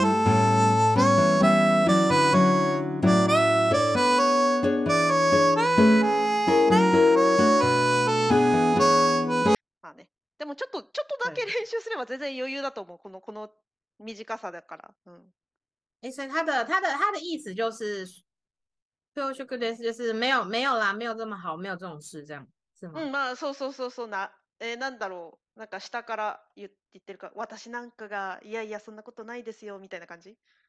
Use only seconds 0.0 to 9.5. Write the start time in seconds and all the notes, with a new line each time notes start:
Already playing: G2 E4
0.04 A4
0.26 A2 G3 B3 C#4
0.95 G3 B3 C#4 C#5
1.17 E3
1.40 G3 B3 C#4 E5
1.86 F#3 C#4 E4 D5
2.10 D3 B4
2.33 F#3 C#4 E4 C#5
3.02 A2 F#3 C#4 E4 D5
3.28 E5
3.71 D4 A4 C#5 D5
3.95 B3 B4
4.19 C#5
4.63 D4 G#4 C#5
4.86 E3 D5
5.11 C#5
5.32 D4 G#4 C#5
5.56 B4
5.77 A3 C#4 G#4 B4
6.02 G#4
6.47 C#4 E4 A#4
6.70 F#3 A#4
6.93 C#4 E4 A#4
7.16 C#5
7.38 A3 D4 F#4
7.62 B2 B4
8.09 A4
8.30 B3 D4 G#4
8.53 E3
8.76 B3 D4 G#4 C#5
9.26 B4
9.45 A3 C#4 G#4 B4